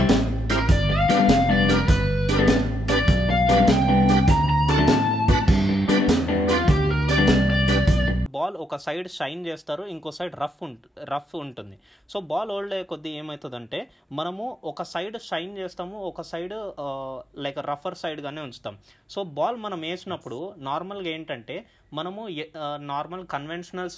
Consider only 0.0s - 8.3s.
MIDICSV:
0, 0, Header, 1, 8, 480
1, 0, Start_track
1, 0, Tempo, 599401
1, 552, Time_signature, 4, 2, 24, 8
1, 6617, End_track
2, 0, Start_track
2, 0, Title_t, "Electric slide guitar"
2, 0, Program_c, 0, 29
2, 414, Note_on_c, 0, 70, 94
2, 558, Note_off_c, 0, 70, 0
2, 574, Note_on_c, 0, 74, 80
2, 718, Note_off_c, 0, 74, 0
2, 732, Note_on_c, 0, 77, 101
2, 1188, Note_off_c, 0, 77, 0
2, 1211, Note_on_c, 0, 74, 91
2, 1357, Note_off_c, 0, 74, 0
2, 1366, Note_on_c, 0, 70, 78
2, 1514, Note_off_c, 0, 70, 0
2, 1517, Note_on_c, 0, 71, 90
2, 1981, Note_off_c, 0, 71, 0
2, 2319, Note_on_c, 0, 74, 97
2, 2626, Note_off_c, 0, 74, 0
2, 2643, Note_on_c, 0, 77, 89
2, 2949, Note_off_c, 0, 77, 0
2, 2961, Note_on_c, 0, 79, 83
2, 3423, Note_off_c, 0, 79, 0
2, 3449, Note_on_c, 0, 82, 86
2, 3590, Note_off_c, 0, 82, 0
2, 3600, Note_on_c, 0, 82, 91
2, 3752, Note_off_c, 0, 82, 0
2, 3772, Note_on_c, 0, 81, 93
2, 4383, Note_off_c, 0, 81, 0
2, 5211, Note_on_c, 0, 65, 75
2, 5357, Note_off_c, 0, 65, 0
2, 5368, Note_on_c, 0, 67, 72
2, 5516, Note_off_c, 0, 67, 0
2, 5528, Note_on_c, 0, 70, 66
2, 5675, Note_off_c, 0, 70, 0
2, 5689, Note_on_c, 0, 74, 76
2, 5991, Note_off_c, 0, 74, 0
2, 6007, Note_on_c, 0, 74, 80
2, 6464, Note_off_c, 0, 74, 0
2, 6617, End_track
3, 0, Start_track
3, 0, Title_t, "Tonewheel organ"
3, 0, Program_c, 1, 16
3, 397, Note_on_c, 1, 64, 74
3, 397, Note_on_c, 1, 67, 73
3, 401, Note_on_c, 1, 72, 77
3, 474, Note_off_c, 1, 64, 0
3, 474, Note_off_c, 1, 67, 0
3, 476, Note_off_c, 1, 72, 0
3, 879, Note_on_c, 1, 62, 67
3, 882, Note_on_c, 1, 67, 64
3, 882, Note_on_c, 1, 71, 81
3, 955, Note_off_c, 1, 62, 0
3, 957, Note_off_c, 1, 67, 0
3, 957, Note_off_c, 1, 71, 0
3, 1349, Note_on_c, 1, 62, 73
3, 1353, Note_on_c, 1, 67, 65
3, 1357, Note_on_c, 1, 71, 87
3, 1431, Note_off_c, 1, 62, 0
3, 1432, Note_off_c, 1, 67, 0
3, 1435, Note_off_c, 1, 71, 0
3, 1831, Note_on_c, 1, 62, 78
3, 1834, Note_on_c, 1, 67, 68
3, 1838, Note_on_c, 1, 71, 84
3, 1912, Note_off_c, 1, 62, 0
3, 1913, Note_off_c, 1, 67, 0
3, 1915, Note_off_c, 1, 71, 0
3, 2310, Note_on_c, 1, 62, 72
3, 2316, Note_on_c, 1, 67, 66
3, 2316, Note_on_c, 1, 71, 87
3, 2391, Note_off_c, 1, 62, 0
3, 2394, Note_off_c, 1, 67, 0
3, 2395, Note_off_c, 1, 71, 0
3, 2793, Note_on_c, 1, 62, 70
3, 2796, Note_on_c, 1, 67, 66
3, 2800, Note_on_c, 1, 71, 82
3, 2873, Note_off_c, 1, 62, 0
3, 2874, Note_off_c, 1, 67, 0
3, 2876, Note_off_c, 1, 71, 0
3, 3276, Note_on_c, 1, 62, 75
3, 3280, Note_on_c, 1, 67, 72
3, 3283, Note_on_c, 1, 71, 76
3, 3354, Note_off_c, 1, 62, 0
3, 3356, Note_off_c, 1, 67, 0
3, 3358, Note_off_c, 1, 71, 0
3, 3750, Note_on_c, 1, 62, 78
3, 3752, Note_on_c, 1, 66, 73
3, 3756, Note_on_c, 1, 69, 90
3, 3831, Note_off_c, 1, 62, 0
3, 3832, Note_off_c, 1, 66, 0
3, 3835, Note_off_c, 1, 69, 0
3, 4233, Note_on_c, 1, 62, 74
3, 4234, Note_on_c, 1, 66, 67
3, 4237, Note_on_c, 1, 71, 84
3, 4313, Note_off_c, 1, 62, 0
3, 4313, Note_off_c, 1, 66, 0
3, 4315, Note_off_c, 1, 71, 0
3, 4706, Note_on_c, 1, 62, 78
3, 4712, Note_on_c, 1, 67, 66
3, 4713, Note_on_c, 1, 71, 86
3, 4790, Note_off_c, 1, 62, 0
3, 4792, Note_off_c, 1, 67, 0
3, 4793, Note_off_c, 1, 71, 0
3, 5184, Note_on_c, 1, 62, 70
3, 5189, Note_on_c, 1, 67, 66
3, 5190, Note_on_c, 1, 71, 71
3, 5268, Note_off_c, 1, 62, 0
3, 5271, Note_off_c, 1, 67, 0
3, 5271, Note_off_c, 1, 71, 0
3, 5670, Note_on_c, 1, 62, 71
3, 5673, Note_on_c, 1, 67, 66
3, 5674, Note_on_c, 1, 74, 78
3, 5751, Note_off_c, 1, 62, 0
3, 5752, Note_off_c, 1, 67, 0
3, 5753, Note_off_c, 1, 74, 0
3, 6148, Note_on_c, 1, 62, 69
3, 6153, Note_on_c, 1, 67, 58
3, 6154, Note_on_c, 1, 71, 77
3, 6230, Note_off_c, 1, 62, 0
3, 6232, Note_off_c, 1, 67, 0
3, 6232, Note_off_c, 1, 71, 0
3, 6617, End_track
4, 0, Start_track
4, 0, Title_t, "Clean electric guitar"
4, 0, Program_c, 2, 27
4, 0, Note_on_c, 2, 60, 77
4, 0, Note_on_c, 2, 64, 80
4, 2, Note_on_c, 2, 55, 70
4, 3, Note_on_c, 2, 48, 64
4, 121, Note_off_c, 2, 64, 0
4, 122, Note_off_c, 2, 60, 0
4, 125, Note_off_c, 2, 48, 0
4, 125, Note_off_c, 2, 55, 0
4, 872, Note_on_c, 2, 43, 87
4, 878, Note_on_c, 2, 55, 94
4, 879, Note_on_c, 2, 59, 96
4, 883, Note_on_c, 2, 62, 91
4, 941, Note_off_c, 2, 62, 0
4, 943, Note_off_c, 2, 59, 0
4, 948, Note_off_c, 2, 43, 0
4, 949, Note_off_c, 2, 55, 0
4, 950, Note_on_c, 2, 62, 89
4, 953, Note_on_c, 2, 59, 96
4, 958, Note_on_c, 2, 43, 81
4, 958, Note_on_c, 2, 55, 92
4, 1018, Note_off_c, 2, 43, 0
4, 1021, Note_off_c, 2, 55, 0
4, 1024, Note_off_c, 2, 62, 0
4, 1025, Note_off_c, 2, 59, 0
4, 1193, Note_on_c, 2, 62, 82
4, 1197, Note_on_c, 2, 59, 83
4, 1200, Note_on_c, 2, 55, 83
4, 1203, Note_on_c, 2, 43, 67
4, 1379, Note_off_c, 2, 62, 0
4, 1381, Note_off_c, 2, 59, 0
4, 1382, Note_off_c, 2, 55, 0
4, 1384, Note_off_c, 2, 43, 0
4, 1913, Note_on_c, 2, 62, 84
4, 1916, Note_on_c, 2, 59, 86
4, 1918, Note_on_c, 2, 55, 73
4, 1921, Note_on_c, 2, 43, 67
4, 2041, Note_off_c, 2, 62, 0
4, 2042, Note_off_c, 2, 59, 0
4, 2043, Note_off_c, 2, 55, 0
4, 2044, Note_off_c, 2, 43, 0
4, 2792, Note_on_c, 2, 43, 82
4, 2793, Note_on_c, 2, 55, 92
4, 2795, Note_on_c, 2, 59, 93
4, 2800, Note_on_c, 2, 62, 96
4, 2860, Note_off_c, 2, 62, 0
4, 2865, Note_off_c, 2, 59, 0
4, 2868, Note_off_c, 2, 55, 0
4, 2870, Note_on_c, 2, 62, 98
4, 2872, Note_off_c, 2, 43, 0
4, 2875, Note_on_c, 2, 59, 95
4, 2878, Note_on_c, 2, 55, 85
4, 2881, Note_on_c, 2, 43, 81
4, 2940, Note_off_c, 2, 43, 0
4, 2943, Note_off_c, 2, 55, 0
4, 2944, Note_off_c, 2, 59, 0
4, 2945, Note_off_c, 2, 62, 0
4, 3110, Note_on_c, 2, 62, 87
4, 3114, Note_on_c, 2, 59, 82
4, 3116, Note_on_c, 2, 55, 75
4, 3120, Note_on_c, 2, 43, 73
4, 3298, Note_off_c, 2, 62, 0
4, 3300, Note_off_c, 2, 59, 0
4, 3301, Note_off_c, 2, 55, 0
4, 3303, Note_off_c, 2, 43, 0
4, 3830, Note_on_c, 2, 62, 78
4, 3834, Note_on_c, 2, 57, 76
4, 3838, Note_on_c, 2, 54, 72
4, 3841, Note_on_c, 2, 50, 61
4, 3959, Note_off_c, 2, 62, 0
4, 3961, Note_off_c, 2, 57, 0
4, 3963, Note_off_c, 2, 54, 0
4, 3964, Note_off_c, 2, 50, 0
4, 4714, Note_on_c, 2, 43, 88
4, 4718, Note_on_c, 2, 55, 81
4, 4721, Note_on_c, 2, 59, 82
4, 4724, Note_on_c, 2, 62, 97
4, 4780, Note_off_c, 2, 62, 0
4, 4785, Note_off_c, 2, 59, 0
4, 4789, Note_off_c, 2, 55, 0
4, 4790, Note_on_c, 2, 62, 80
4, 4791, Note_off_c, 2, 43, 0
4, 4795, Note_on_c, 2, 59, 88
4, 4798, Note_on_c, 2, 55, 72
4, 4800, Note_on_c, 2, 43, 69
4, 4862, Note_off_c, 2, 43, 0
4, 4864, Note_off_c, 2, 55, 0
4, 4864, Note_off_c, 2, 59, 0
4, 4867, Note_off_c, 2, 62, 0
4, 5032, Note_on_c, 2, 62, 79
4, 5034, Note_on_c, 2, 59, 82
4, 5037, Note_on_c, 2, 55, 70
4, 5039, Note_on_c, 2, 43, 70
4, 5218, Note_off_c, 2, 62, 0
4, 5220, Note_off_c, 2, 59, 0
4, 5221, Note_off_c, 2, 55, 0
4, 5222, Note_off_c, 2, 43, 0
4, 5749, Note_on_c, 2, 62, 75
4, 5753, Note_on_c, 2, 59, 66
4, 5757, Note_on_c, 2, 43, 60
4, 5757, Note_on_c, 2, 55, 69
4, 5878, Note_off_c, 2, 62, 0
4, 5880, Note_off_c, 2, 59, 0
4, 5882, Note_off_c, 2, 43, 0
4, 5882, Note_off_c, 2, 55, 0
4, 6617, End_track
5, 0, Start_track
5, 0, Title_t, "Fingered electric bass"
5, 0, Program_c, 3, 33
5, 70, Note_on_c, 3, 33, 88
5, 537, Note_off_c, 3, 33, 0
5, 551, Note_on_c, 3, 31, 83
5, 853, Note_off_c, 3, 31, 0
5, 1026, Note_on_c, 3, 29, 98
5, 1495, Note_off_c, 3, 29, 0
5, 1509, Note_on_c, 3, 31, 79
5, 1976, Note_off_c, 3, 31, 0
5, 1988, Note_on_c, 3, 33, 91
5, 2456, Note_off_c, 3, 33, 0
5, 2465, Note_on_c, 3, 35, 91
5, 2935, Note_off_c, 3, 35, 0
5, 2946, Note_on_c, 3, 36, 96
5, 3415, Note_off_c, 3, 36, 0
5, 3426, Note_on_c, 3, 38, 90
5, 3895, Note_off_c, 3, 38, 0
5, 3906, Note_on_c, 3, 45, 89
5, 4375, Note_off_c, 3, 45, 0
5, 4387, Note_on_c, 3, 43, 83
5, 4691, Note_off_c, 3, 43, 0
5, 4867, Note_on_c, 3, 40, 88
5, 5335, Note_off_c, 3, 40, 0
5, 5350, Note_on_c, 3, 38, 77
5, 5816, Note_off_c, 3, 38, 0
5, 5832, Note_on_c, 3, 36, 86
5, 6297, Note_off_c, 3, 36, 0
5, 6303, Note_on_c, 3, 35, 84
5, 6617, Note_off_c, 3, 35, 0
5, 6617, End_track
6, 0, Start_track
6, 0, Title_t, "Muted clean electric guitar strokes"
6, 399, Note_on_c, 9, 29, 45
6, 479, Note_off_c, 9, 29, 0
6, 716, Note_on_c, 9, 29, 47
6, 796, Note_off_c, 9, 29, 0
6, 1028, Note_on_c, 9, 29, 45
6, 1108, Note_off_c, 9, 29, 0
6, 1510, Note_on_c, 9, 29, 45
6, 1590, Note_off_c, 9, 29, 0
6, 2315, Note_on_c, 9, 29, 45
6, 2395, Note_off_c, 9, 29, 0
6, 2633, Note_on_c, 9, 29, 49
6, 2713, Note_off_c, 9, 29, 0
6, 2949, Note_on_c, 9, 29, 49
6, 3030, Note_off_c, 9, 29, 0
6, 3429, Note_on_c, 9, 29, 44
6, 3509, Note_off_c, 9, 29, 0
6, 4238, Note_on_c, 9, 29, 46
6, 4318, Note_off_c, 9, 29, 0
6, 4556, Note_on_c, 9, 29, 45
6, 4637, Note_off_c, 9, 29, 0
6, 4871, Note_on_c, 9, 29, 39
6, 4952, Note_off_c, 9, 29, 0
6, 5347, Note_on_c, 9, 29, 44
6, 5428, Note_off_c, 9, 29, 0
6, 6152, Note_on_c, 9, 29, 44
6, 6232, Note_off_c, 9, 29, 0
6, 6469, Note_on_c, 9, 29, 45
6, 6549, Note_off_c, 9, 29, 0
6, 6617, End_track
7, 0, Start_track
7, 0, Title_t, "Muted fingered electric bass strokes"
7, 4713, Note_on_c, 9, 29, 39
7, 4793, Note_off_c, 9, 29, 0
7, 6617, End_track
8, 0, Start_track
8, 0, Title_t, "Drums"
8, 71, Note_on_c, 9, 42, 83
8, 75, Note_on_c, 9, 38, 121
8, 152, Note_off_c, 9, 42, 0
8, 156, Note_off_c, 9, 38, 0
8, 398, Note_on_c, 9, 42, 62
8, 402, Note_on_c, 9, 38, 37
8, 478, Note_off_c, 9, 42, 0
8, 482, Note_off_c, 9, 38, 0
8, 551, Note_on_c, 9, 42, 80
8, 552, Note_on_c, 9, 36, 102
8, 631, Note_off_c, 9, 42, 0
8, 632, Note_off_c, 9, 36, 0
8, 878, Note_on_c, 9, 42, 62
8, 882, Note_on_c, 9, 38, 34
8, 958, Note_off_c, 9, 42, 0
8, 962, Note_off_c, 9, 38, 0
8, 1032, Note_on_c, 9, 42, 83
8, 1036, Note_on_c, 9, 38, 121
8, 1113, Note_off_c, 9, 42, 0
8, 1117, Note_off_c, 9, 38, 0
8, 1356, Note_on_c, 9, 42, 58
8, 1360, Note_on_c, 9, 38, 33
8, 1436, Note_off_c, 9, 42, 0
8, 1440, Note_off_c, 9, 38, 0
8, 1508, Note_on_c, 9, 42, 92
8, 1509, Note_on_c, 9, 36, 106
8, 1512, Note_on_c, 9, 38, 33
8, 1589, Note_off_c, 9, 36, 0
8, 1589, Note_off_c, 9, 42, 0
8, 1593, Note_off_c, 9, 38, 0
8, 1831, Note_on_c, 9, 42, 71
8, 1835, Note_on_c, 9, 38, 36
8, 1911, Note_off_c, 9, 42, 0
8, 1915, Note_off_c, 9, 38, 0
8, 1983, Note_on_c, 9, 42, 87
8, 1987, Note_on_c, 9, 38, 123
8, 2063, Note_off_c, 9, 42, 0
8, 2067, Note_off_c, 9, 38, 0
8, 2309, Note_on_c, 9, 42, 72
8, 2313, Note_on_c, 9, 38, 37
8, 2389, Note_off_c, 9, 42, 0
8, 2393, Note_off_c, 9, 38, 0
8, 2467, Note_on_c, 9, 36, 103
8, 2467, Note_on_c, 9, 42, 83
8, 2547, Note_off_c, 9, 36, 0
8, 2547, Note_off_c, 9, 42, 0
8, 2795, Note_on_c, 9, 42, 60
8, 2799, Note_on_c, 9, 38, 32
8, 2875, Note_off_c, 9, 42, 0
8, 2879, Note_off_c, 9, 38, 0
8, 2943, Note_on_c, 9, 42, 86
8, 2947, Note_on_c, 9, 38, 112
8, 3023, Note_off_c, 9, 42, 0
8, 3027, Note_off_c, 9, 38, 0
8, 3273, Note_on_c, 9, 42, 61
8, 3277, Note_on_c, 9, 38, 36
8, 3353, Note_off_c, 9, 42, 0
8, 3357, Note_off_c, 9, 38, 0
8, 3425, Note_on_c, 9, 42, 81
8, 3426, Note_on_c, 9, 36, 109
8, 3429, Note_on_c, 9, 38, 33
8, 3505, Note_off_c, 9, 42, 0
8, 3506, Note_off_c, 9, 36, 0
8, 3509, Note_off_c, 9, 38, 0
8, 3752, Note_on_c, 9, 42, 67
8, 3756, Note_on_c, 9, 38, 36
8, 3832, Note_off_c, 9, 42, 0
8, 3836, Note_off_c, 9, 38, 0
8, 3904, Note_on_c, 9, 42, 84
8, 3908, Note_on_c, 9, 38, 115
8, 3984, Note_off_c, 9, 42, 0
8, 3988, Note_off_c, 9, 38, 0
8, 4231, Note_on_c, 9, 36, 84
8, 4232, Note_on_c, 9, 42, 62
8, 4236, Note_on_c, 9, 38, 37
8, 4311, Note_off_c, 9, 36, 0
8, 4312, Note_off_c, 9, 42, 0
8, 4316, Note_off_c, 9, 38, 0
8, 4386, Note_on_c, 9, 49, 89
8, 4388, Note_on_c, 9, 36, 100
8, 4390, Note_on_c, 9, 38, 30
8, 4466, Note_off_c, 9, 49, 0
8, 4468, Note_off_c, 9, 36, 0
8, 4470, Note_off_c, 9, 38, 0
8, 4718, Note_on_c, 9, 42, 57
8, 4722, Note_on_c, 9, 38, 30
8, 4798, Note_off_c, 9, 42, 0
8, 4802, Note_off_c, 9, 38, 0
8, 4874, Note_on_c, 9, 42, 89
8, 4878, Note_on_c, 9, 38, 102
8, 4954, Note_off_c, 9, 42, 0
8, 4958, Note_off_c, 9, 38, 0
8, 5196, Note_on_c, 9, 42, 55
8, 5200, Note_on_c, 9, 38, 31
8, 5276, Note_off_c, 9, 42, 0
8, 5280, Note_off_c, 9, 38, 0
8, 5348, Note_on_c, 9, 36, 100
8, 5350, Note_on_c, 9, 42, 78
8, 5428, Note_off_c, 9, 36, 0
8, 5430, Note_off_c, 9, 42, 0
8, 5676, Note_on_c, 9, 42, 58
8, 5680, Note_on_c, 9, 38, 33
8, 5756, Note_off_c, 9, 42, 0
8, 5760, Note_off_c, 9, 38, 0
8, 5824, Note_on_c, 9, 42, 78
8, 5828, Note_on_c, 9, 38, 106
8, 5904, Note_off_c, 9, 42, 0
8, 5908, Note_off_c, 9, 38, 0
8, 6150, Note_on_c, 9, 42, 64
8, 6154, Note_on_c, 9, 38, 36
8, 6230, Note_off_c, 9, 42, 0
8, 6234, Note_off_c, 9, 38, 0
8, 6305, Note_on_c, 9, 42, 74
8, 6306, Note_on_c, 9, 36, 91
8, 6386, Note_off_c, 9, 36, 0
8, 6386, Note_off_c, 9, 42, 0
8, 6617, End_track
0, 0, End_of_file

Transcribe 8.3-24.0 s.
బాల్ ఒక సైడ్ షైన్ చేస్తారు ఇంకో సైడ్ రఫ్ రఫ్ ఉంటుంది. సో బాల్ ఓల్డ్ అయ్యే కొద్దీ ఏమవుతుందంటే మనము ఒక సైడ్ షైన్ చేస్తాము ఒక సైడ్ లైక్ రఫర్ సైడ్గానే ఉంచుతాం. సో బాల్ మనం వేసినప్పుడు నార్మల్గా ఏంటంటే మనము నార్మల్ కన్వెన్షనల్